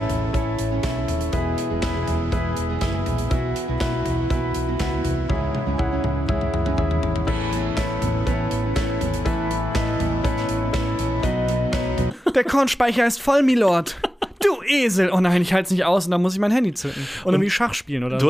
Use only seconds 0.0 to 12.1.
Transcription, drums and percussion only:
0.10 closed hi-hat, floor tom
0.34 kick, closed hi-hat
0.59 closed hi-hat
0.83 kick, snare, clap, closed hi-hat
1.08 closed hi-hat, floor tom
1.21 closed hi-hat
1.33 kick, closed hi-hat
1.58 closed hi-hat
1.82 kick, snare, clap, closed hi-hat
2.07 closed hi-hat, floor tom
2.32 kick, closed hi-hat
2.57 closed hi-hat
2.81 kick, snare, clap, closed hi-hat
3.06 closed hi-hat, floor tom
3.18 closed hi-hat
3.31 kick, closed hi-hat
3.56 closed hi-hat
3.81 kick, snare, clap, closed hi-hat
4.06 closed hi-hat, floor tom
4.30 kick, closed hi-hat
4.54 closed hi-hat
4.79 kick, snare, clap, closed hi-hat
5.04 closed hi-hat, floor tom
5.30 kick, high tom
5.55 high tom
5.79 kick, mid tom
6.04 mid tom
6.29 kick, mid tom
6.41 mid tom
6.54 mid tom
6.66 mid tom
6.78 kick, floor tom
6.91 floor tom
7.03 floor tom
7.16 floor tom
7.28 kick, crash
7.53 closed hi-hat
7.77 kick, snare, clap, closed hi-hat
8.02 closed hi-hat, floor tom
8.27 kick, closed hi-hat
8.51 closed hi-hat
8.76 kick, snare, clap, closed hi-hat
9.01 closed hi-hat, floor tom
9.14 closed hi-hat
9.26 kick, closed hi-hat
9.51 closed hi-hat
9.75 kick, snare, clap, closed hi-hat
10.00 closed hi-hat, floor tom
10.25 kick, closed hi-hat
10.37 snare
10.49 closed hi-hat
10.74 kick, snare, clap, closed hi-hat
10.99 closed hi-hat
11.23 kick, closed hi-hat
11.48 closed hi-hat
11.73 kick, snare, clap, closed hi-hat
11.98 closed hi-hat, floor tom

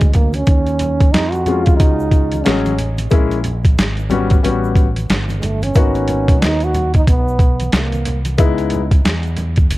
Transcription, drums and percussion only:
0.01 kick, closed hi-hat, high conga, shaker
0.13 kick, closed hi-hat, low conga, shaker
0.33 closed hi-hat, high conga, shaker
0.46 kick, closed hi-hat, shaker
0.67 closed hi-hat, shaker
0.79 closed hi-hat, low conga, shaker
1.00 kick, closed hi-hat, shaker
1.14 snare, closed hi-hat, shaker
1.32 closed hi-hat, shaker
1.46 closed hi-hat, low conga, shaker
1.66 kick, closed hi-hat, shaker
1.80 kick, closed hi-hat, shaker
2.00 shaker
2.11 kick, closed hi-hat, shaker
2.32 closed hi-hat, high conga, shaker
2.45 snare, closed hi-hat, high conga, shaker
2.65 closed hi-hat, high conga, shaker
2.78 closed hi-hat, low conga, shaker
2.98 closed hi-hat, high conga, shaker
3.10 kick, closed hi-hat, shaker
3.31 closed hi-hat, shaker
3.44 closed hi-hat, low conga, shaker
3.64 kick, closed hi-hat, shaker
3.78 snare, closed hi-hat, shaker
3.97 closed hi-hat, shaker
4.10 closed hi-hat, low conga, shaker
4.30 kick, closed hi-hat, shaker
4.44 closed hi-hat, shaker
4.64 shaker
4.76 kick, closed hi-hat, shaker
4.96 closed hi-hat, high conga, shaker
5.10 snare, closed hi-hat, high conga, shaker
5.29 closed hi-hat, high conga, shaker
5.42 closed hi-hat, low conga, shaker
5.62 closed hi-hat, high conga, shaker
5.74 kick, closed hi-hat, shaker
5.95 closed hi-hat, shaker
6.08 closed hi-hat, low conga, shaker
6.28 kick, closed hi-hat, shaker
6.42 snare, closed hi-hat, shaker
6.60 closed hi-hat, shaker
6.74 closed hi-hat, low conga, shaker
6.94 kick, closed hi-hat, shaker
7.07 kick, closed hi-hat, shaker
7.28 shaker
7.39 kick, closed hi-hat, shaker
7.60 closed hi-hat, high conga, shaker
7.72 snare, closed hi-hat, high conga, shaker
7.92 closed hi-hat, high conga, shaker
8.05 closed hi-hat, low conga, shaker
8.25 closed hi-hat, high conga, shaker
8.38 kick, closed hi-hat, shaker
8.58 closed hi-hat, shaker
8.70 closed hi-hat, low conga, shaker
8.91 kick, closed hi-hat, shaker
9.05 snare, closed hi-hat, shaker
9.23 closed hi-hat, shaker
9.37 closed hi-hat, low conga, shaker
9.56 kick, closed hi-hat, shaker
9.71 closed hi-hat, shaker

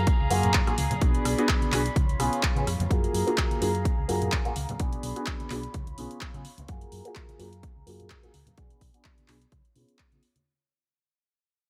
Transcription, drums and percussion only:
0.07 kick, closed hi-hat, tambourine
0.20 tambourine
0.31 open hi-hat, high conga
0.43 closed hi-hat, tambourine, low conga
0.54 kick, clap, closed hi-hat
0.67 cross-stick, closed hi-hat, tambourine, low conga
0.78 open hi-hat
0.91 closed hi-hat, tambourine, high conga, low conga
1.01 kick, closed hi-hat, tambourine
1.15 closed hi-hat, tambourine
1.25 cross-stick, open hi-hat
1.38 closed hi-hat, tambourine
1.49 kick, clap, closed hi-hat
1.62 closed hi-hat, tambourine, high conga
1.72 clap, open hi-hat
1.86 closed hi-hat, tambourine
1.96 kick, closed hi-hat
2.09 closed hi-hat, tambourine
2.20 cross-stick, open hi-hat, high conga
2.33 closed hi-hat, tambourine
2.43 kick, clap, closed hi-hat
2.56 closed hi-hat, tambourine, low conga
2.67 cross-stick, open hi-hat
2.80 closed hi-hat, tambourine, high conga
2.90 kick, closed hi-hat, tambourine
3.04 closed hi-hat, tambourine
3.15 open hi-hat
3.28 closed hi-hat, tambourine
3.38 kick, clap, closed hi-hat
3.51 closed hi-hat, tambourine, high conga
3.62 open hi-hat
3.75 closed hi-hat, tambourine
3.85 kick, closed hi-hat
3.98 tambourine
4.09 open hi-hat, high conga
4.22 closed hi-hat, tambourine, low conga
4.32 kick, clap, closed hi-hat, tambourine
4.45 closed hi-hat, tambourine, low conga
4.56 open hi-hat
4.69 closed hi-hat, tambourine, high conga, low conga
4.80 kick, closed hi-hat
4.93 closed hi-hat
5.03 open hi-hat
5.15 closed hi-hat, tambourine
5.26 kick, clap, closed hi-hat
5.40 closed hi-hat, tambourine, high conga
5.50 clap, open hi-hat
5.63 closed hi-hat, tambourine
5.74 kick, closed hi-hat
5.87 closed hi-hat, tambourine
5.98 open hi-hat, high conga
6.11 closed hi-hat, tambourine
6.21 kick, clap, closed hi-hat
6.34 closed hi-hat, tambourine, low conga
6.45 open hi-hat
6.58 closed hi-hat, tambourine, high conga
6.68 kick, closed hi-hat, tambourine
6.81 closed hi-hat
6.92 open hi-hat
7.05 closed hi-hat, tambourine
7.15 kick, clap, closed hi-hat
7.29 closed hi-hat, tambourine, high conga
7.40 open hi-hat
7.52 closed hi-hat, tambourine
7.63 kick, closed hi-hat
7.86 open hi-hat, high conga
7.99 closed hi-hat, tambourine, low conga
8.09 kick, clap, closed hi-hat, tambourine
8.23 closed hi-hat, tambourine, low conga
8.34 open hi-hat
8.46 closed hi-hat, tambourine, high conga, low conga
8.58 kick, closed hi-hat
8.70 closed hi-hat
8.81 kick, open hi-hat
8.94 closed hi-hat
9.04 kick, clap, closed hi-hat
9.17 closed hi-hat, tambourine, high conga
9.28 clap, open hi-hat
9.42 closed hi-hat
9.52 kick, closed hi-hat
9.65 closed hi-hat
9.75 open hi-hat, high conga
9.88 closed hi-hat
9.99 kick, clap, closed hi-hat
10.12 closed hi-hat, tambourine, low conga
10.23 open hi-hat
10.36 closed hi-hat, tambourine, high conga

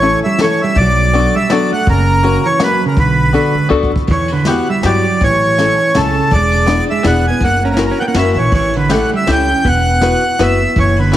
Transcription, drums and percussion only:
0.02 closed hi-hat
0.38 snare, closed hi-hat
0.75 kick, closed hi-hat
1.13 closed hi-hat
1.50 snare, closed hi-hat
1.87 kick, closed hi-hat
2.23 closed hi-hat
2.60 snare, closed hi-hat
2.97 kick, closed hi-hat
3.33 closed hi-hat
3.71 kick
3.83 kick
3.96 kick
4.07 kick, ride
4.28 ride
4.45 snare, ride
4.83 snare, ride
5.21 kick, ride
5.58 snare, ride
5.95 snare, ride
6.31 kick, ride
6.51 ride
6.67 snare, ride
7.04 snare, ride
7.41 kick, ride
7.77 snare, ride
8.14 snare, ride
8.52 kick, ride
8.73 ride
8.90 snare, ride
9.27 snare, ride
9.65 kick, ride
10.01 snare, ride
10.39 snare, ride
10.76 kick, ride
10.96 ride

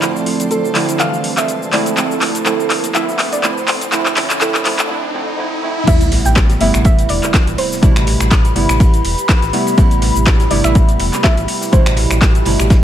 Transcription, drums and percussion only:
0.02 clap, closed hi-hat, shaker
0.16 shaker
0.26 open hi-hat
0.40 closed hi-hat, shaker
0.51 closed hi-hat, shaker
0.65 shaker
0.75 clap, open hi-hat
0.89 closed hi-hat, shaker
1.00 clap, closed hi-hat, shaker
1.14 shaker
1.24 open hi-hat
1.37 clap, closed hi-hat, shaker
1.48 closed hi-hat, shaker
1.63 shaker
1.73 clap, open hi-hat
1.86 closed hi-hat, shaker
1.97 clap, closed hi-hat, shaker
2.11 shaker
2.21 clap, open hi-hat
2.35 closed hi-hat, shaker
2.46 clap, closed hi-hat, shaker
2.60 shaker
2.70 clap, open hi-hat
2.84 closed hi-hat, shaker
2.95 clap, closed hi-hat, shaker
3.09 shaker
3.19 clap, open hi-hat
3.33 closed hi-hat, shaker
3.44 clap, closed hi-hat, shaker
3.58 shaker
3.68 clap, open hi-hat
3.81 closed hi-hat, shaker
3.92 clap, closed hi-hat, shaker
4.06 clap, shaker
4.17 clap, open hi-hat
4.30 clap, closed hi-hat, shaker
4.41 clap, closed hi-hat, shaker
4.55 clap, shaker
4.65 clap, open hi-hat
4.79 clap, closed hi-hat, shaker
5.87 kick, closed hi-hat, ride, crash, shaker
6.01 closed hi-hat, shaker
6.12 snare, open hi-hat, ride
6.25 closed hi-hat, shaker
6.35 kick, snare, clap, closed hi-hat, ride, shaker
6.49 snare, closed hi-hat, shaker
6.61 open hi-hat, ride
6.74 finger snap, closed hi-hat, shaker
6.85 kick, closed hi-hat, ride, shaker
6.99 closed hi-hat, shaker
7.09 open hi-hat, ride
7.23 clap, closed hi-hat, shaker
7.34 kick, snare, clap, closed hi-hat, ride, shaker
7.47 closed hi-hat, ride, shaker
7.58 open hi-hat, ride
7.72 snare, shaker
7.83 kick, closed hi-hat, ride, shaker
7.96 finger snap, closed hi-hat, shaker
8.07 snare, open hi-hat, ride
8.20 finger snap, closed hi-hat, shaker
8.31 kick, snare, clap, closed hi-hat, ride, shaker
8.45 closed hi-hat, ride, shaker
8.56 open hi-hat, ride
8.69 finger snap, closed hi-hat, shaker
8.80 kick, closed hi-hat, ride, shaker
8.94 closed hi-hat, shaker
9.05 open hi-hat, ride
9.18 closed hi-hat, shaker
9.29 kick, snare, clap, closed hi-hat, ride, shaker
9.42 snare, closed hi-hat, shaker
9.53 open hi-hat, ride
9.67 ride, shaker
9.78 kick, closed hi-hat, ride, shaker
9.91 closed hi-hat, shaker
10.02 snare, open hi-hat, ride
10.16 closed hi-hat, shaker
10.26 kick, snare, clap, closed hi-hat, ride, shaker
10.40 snare, closed hi-hat, shaker
10.50 open hi-hat, ride
10.64 finger snap, shaker
10.75 kick, closed hi-hat, ride, shaker
10.89 closed hi-hat, shaker
10.99 open hi-hat, ride
11.13 clap, closed hi-hat, shaker
11.23 kick, snare, clap, closed hi-hat, ride, shaker
11.37 closed hi-hat, ride, shaker
11.48 open hi-hat, ride
11.61 snare, shaker
11.73 kick, closed hi-hat, ride, shaker
11.86 finger snap, closed hi-hat, shaker
11.97 snare, open hi-hat, ride
12.11 finger snap, shaker
12.21 kick, snare, clap, closed hi-hat, ride, shaker
12.35 closed hi-hat, ride, shaker
12.45 open hi-hat, ride
12.60 finger snap, shaker
12.70 kick, snare, closed hi-hat, ride, shaker

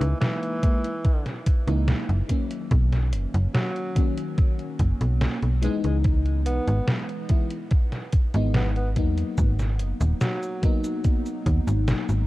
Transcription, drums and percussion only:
0.01 closed hi-hat
0.22 snare, closed hi-hat
0.43 closed hi-hat
0.63 kick, closed hi-hat
0.84 closed hi-hat
1.05 kick, closed hi-hat
1.26 snare, closed hi-hat
1.46 kick, closed hi-hat
1.68 closed hi-hat
1.88 snare, closed hi-hat
2.09 closed hi-hat
2.29 kick, closed hi-hat
2.51 closed hi-hat
2.71 kick, closed hi-hat
2.93 snare, closed hi-hat
3.13 closed hi-hat
3.34 closed hi-hat
3.55 snare, closed hi-hat
3.76 closed hi-hat
3.96 kick, closed hi-hat
4.18 closed hi-hat
4.38 kick, closed hi-hat
4.59 closed hi-hat
4.79 kick, closed hi-hat
5.01 closed hi-hat
5.21 snare, closed hi-hat
5.42 closed hi-hat
5.63 closed hi-hat
5.84 closed hi-hat
6.04 kick, closed hi-hat
6.26 closed hi-hat
6.46 closed hi-hat
6.67 closed hi-hat
6.88 snare, closed hi-hat
7.09 closed hi-hat
7.29 kick, closed hi-hat
7.51 closed hi-hat
7.71 kick, closed hi-hat
7.92 snare, closed hi-hat
8.13 kick, closed hi-hat
8.34 closed hi-hat
8.54 snare, closed hi-hat
8.76 closed hi-hat
8.96 kick, closed hi-hat
9.18 closed hi-hat
9.38 kick, closed hi-hat, cabasa
9.59 snare, closed hi-hat, cabasa
9.79 closed hi-hat
10.01 closed hi-hat, cabasa
10.21 snare, closed hi-hat, cabasa
10.43 closed hi-hat, cabasa
10.63 kick, closed hi-hat
10.84 closed hi-hat, cabasa
11.04 kick, closed hi-hat, cabasa
11.26 closed hi-hat, cabasa
11.46 kick, closed hi-hat
11.68 closed hi-hat, cabasa
11.88 snare, closed hi-hat, cabasa
12.09 closed hi-hat, cabasa

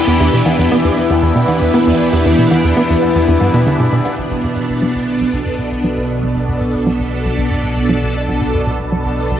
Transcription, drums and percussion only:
0.07 shaker
0.46 low woodblock, shaker
0.59 shaker
0.97 shaker
1.10 shaker
1.48 low woodblock, shaker
1.61 shaker
2.00 shaker
2.12 shaker
2.51 low woodblock, shaker
2.64 shaker
3.02 low woodblock, shaker
3.15 shaker
3.41 low woodblock
3.54 shaker
3.66 shaker
4.05 low woodblock, shaker

